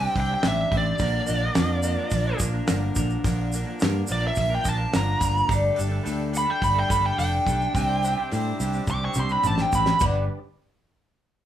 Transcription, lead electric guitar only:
0.00 0.04 A5 loud
0.04 0.15 G5 loud
0.20 0.32 G5 medium
0.34 0.46 G5 medium
0.48 0.73 E5 medium
0.77 2.40 D5 medium
4.12 4.25 D5 medium
4.27 4.53 E5 medium
4.55 4.67 G5 medium
4.69 4.95 A5 medium
4.96 5.50 A#5 medium
6.38 6.50 B5 loud
6.50 6.63 G5 medium
6.64 6.77 B5 loud
6.80 6.92 G5 medium
6.91 7.05 B5 loud
7.06 7.18 G5 medium
7.19 8.29 G5 loud
8.91 9.03 D6 loud
9.05 9.17 C#6 medium
9.20 9.32 C6 medium
9.32 9.45 B5 medium
9.47 9.62 A5 medium
9.62 9.74 G5 medium
9.75 10.01 B5 loud

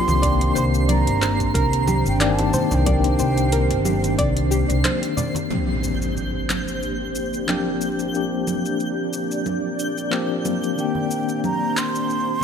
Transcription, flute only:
0.00 0.53 C6 loud
0.58 0.65 C6 loud
0.91 1.52 A#5 loud
1.56 2.03 A#5 loud
2.08 2.25 G5 medium
2.24 2.76 A5 medium
2.74 2.88 G5 medium
2.89 4.16 G5 medium
10.79 11.41 G5 medium
11.45 11.79 A#5 loud
11.78 12.43 C6 loud

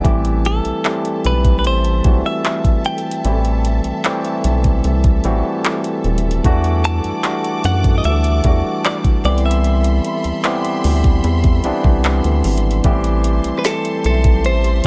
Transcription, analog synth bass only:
0.05 0.61 A1 loud
0.65 0.73 B1 soft
1.25 1.66 B1 medium
1.65 2.01 A1 medium
2.05 2.23 B1 loud
3.25 3.81 A1 medium
3.85 3.93 B1 soft
4.44 4.81 B1 medium
4.84 5.21 C2 loud
5.24 5.43 A1 medium
6.04 6.41 D#1 loud
6.45 7.01 E2 loud
7.04 7.12 F#2 soft
7.64 8.01 F#2 medium
8.04 8.41 D2 loud
8.45 8.63 E2 loud
9.24 10.00 C2 loud
10.24 10.32 D2 soft
10.84 11.21 D2 medium
11.24 11.61 E2 loud
11.64 11.72 C2 medium
11.85 12.21 C2 medium
12.24 12.43 D2 medium
12.45 12.81 G#1 medium
12.84 13.40 A1 loud
13.45 13.53 B1 soft
14.05 14.46 B1 medium
14.45 14.81 A1 medium

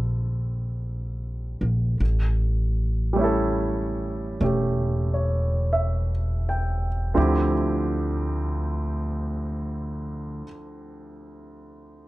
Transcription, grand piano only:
0.00 2.01 D3 soft
0.00 2.02 G3 soft
0.00 2.02 C4 soft
0.00 2.03 F4 soft
0.00 2.03 A4 soft
3.13 7.15 G3 soft
3.13 4.39 A3 soft
3.19 4.41 C#4 soft
3.19 7.15 E4 soft
3.24 7.20 A4 medium
4.41 7.17 A3 soft
4.41 7.17 C#4 soft
4.41 7.16 G4 soft
5.14 6.09 C#5 soft
5.73 6.88 E5 soft
6.49 7.53 G5 soft
7.14 10.42 D2 medium
7.14 10.43 D3 soft
7.14 10.43 F3 soft
7.14 10.44 C4 soft
7.14 10.44 E4 soft
7.14 10.45 G4 medium

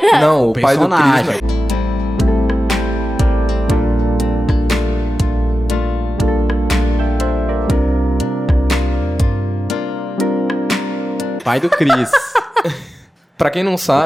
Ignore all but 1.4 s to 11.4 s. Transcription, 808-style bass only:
1.40 2.16 A1 loud
2.20 3.16 A1 loud
3.20 3.68 A1 loud
3.70 4.46 A#1 loud
4.49 5.17 A#1 loud
5.20 6.16 A#1 loud
6.20 6.68 A#1 loud
6.71 7.66 A#1 loud
7.70 8.22 C2 loud
8.20 8.48 C3 loud
8.49 9.01 C2 loud
9.00 9.19 E2 loud
9.20 9.68 G2 loud

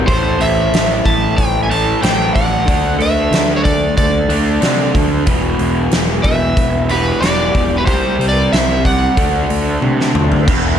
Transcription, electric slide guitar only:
0.07 0.41 C5 medium
0.41 1.08 E5 medium
1.06 1.36 A5 medium
1.37 1.63 G5 medium
1.63 1.70 G#5 medium
1.71 2.01 A5 medium
2.03 2.35 G5 medium
2.35 2.96 F#5 medium
3.02 3.61 E5 medium
3.56 3.64 C#5 medium
3.64 3.96 D5 medium
3.97 4.91 D5 medium
6.23 6.91 E5 medium
6.91 7.21 B4 medium
7.20 7.81 D5 medium
7.78 7.86 B4 medium
7.86 8.27 C5 medium
8.29 8.52 D5 medium
8.53 8.83 E5 medium
8.86 10.11 F#5 medium

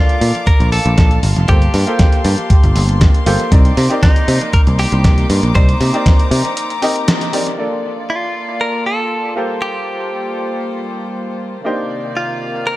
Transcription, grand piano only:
0.00 1.21 A#3 medium
0.00 1.22 D4 medium
0.00 1.22 F4 medium
0.00 1.22 A4 medium
0.00 1.22 D5 medium
1.48 1.56 A#3 medium
1.48 1.56 F4 medium
1.48 1.57 G4 medium
1.48 1.57 A4 medium
1.48 1.57 C5 medium
1.86 3.23 A#3 medium
1.86 3.23 F4 medium
1.86 3.24 G4 medium
1.86 3.24 A4 medium
1.86 3.24 C5 medium
3.26 3.49 A#3 medium
3.26 3.49 F4 medium
3.26 3.49 G4 medium
3.26 3.49 A4 medium
3.26 3.49 C5 loud
3.52 3.87 C4 medium
3.52 3.87 D#4 medium
3.52 3.88 G4 medium
3.52 3.88 A#4 medium
3.52 3.88 D5 loud
3.89 5.52 C4 medium
3.89 5.52 D#4 medium
3.89 5.52 G4 medium
3.89 5.53 A#4 medium
3.89 5.53 D5 medium
5.55 5.63 C4 medium
5.55 5.63 D#4 medium
5.55 5.63 G4 medium
5.55 5.64 A#4 medium
5.55 5.64 D5 loud
5.93 6.80 C4 medium
5.93 6.80 D#4 medium
5.93 6.80 G4 medium
5.93 6.80 A#4 medium
5.93 6.81 D5 medium
6.82 7.30 C4 medium
6.82 7.30 D#4 medium
6.82 7.30 G4 medium
6.82 7.31 A#4 medium
6.82 7.31 D#5 medium
7.33 7.56 C4 medium
7.33 7.56 D#4 medium
7.33 7.56 G4 medium
7.33 7.56 A#4 medium
7.33 7.56 D5 medium
7.58 9.33 A#3 medium
7.58 9.34 D4 medium
7.58 9.34 F4 medium
7.58 9.34 A4 medium
7.58 9.34 D5 medium
9.36 11.62 A#3 medium
9.36 11.62 F4 medium
9.36 11.63 G4 medium
9.36 11.63 A4 medium
9.36 11.63 C5 medium
11.64 12.77 A#3 medium
11.64 12.77 D4 medium
11.64 12.77 D#4 medium
11.64 12.77 G4 medium
11.64 12.77 C5 medium

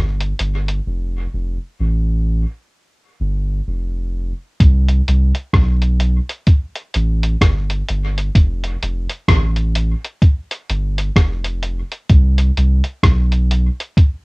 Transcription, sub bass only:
0.00 0.33 G1 loud
0.40 0.80 G1 loud
0.86 1.27 F1 loud
1.33 1.58 F1 loud
1.79 2.45 A1 medium
3.20 3.61 G1 medium
3.67 4.32 F1 medium
4.61 5.01 C2 loud
5.08 5.32 C2 loud
5.54 6.20 B1 medium
6.95 7.36 A1 medium
7.42 7.82 G1 medium
7.89 8.30 G1 medium
8.36 8.76 F1 loud
8.82 9.07 F1 loud
9.28 9.94 A1 medium
10.70 11.10 G1 medium
11.17 11.82 F1 medium
12.10 12.51 C2 loud
12.57 12.82 C2 medium
13.04 13.69 B1 medium

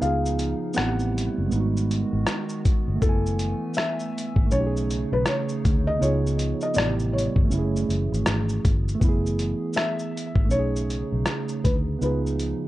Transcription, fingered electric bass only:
0.02 0.53 C#2 loud
0.77 1.28 A1 medium
1.38 1.50 F#1 medium
1.52 2.03 G#1 loud
2.13 2.25 G#1 medium
2.88 3.00 G1 medium
3.02 3.53 F#1 loud
4.36 4.49 G#1 loud
4.52 5.03 B1 loud
5.12 5.24 B1 medium
5.65 5.96 D2 medium
6.02 6.52 C#2 loud
6.77 7.27 A1 loud
7.36 7.49 G1 loud
7.52 7.83 F#1 loud
7.89 8.08 F#1 medium
8.12 8.24 G#1 medium
8.27 8.58 G#1 medium
8.65 8.96 G1 medium
9.01 9.52 F#1 medium
10.35 10.51 G#1 medium
10.51 11.02 B1 medium
11.12 11.24 B1 medium
11.65 11.96 D2 medium
12.01 12.52 C#2 loud

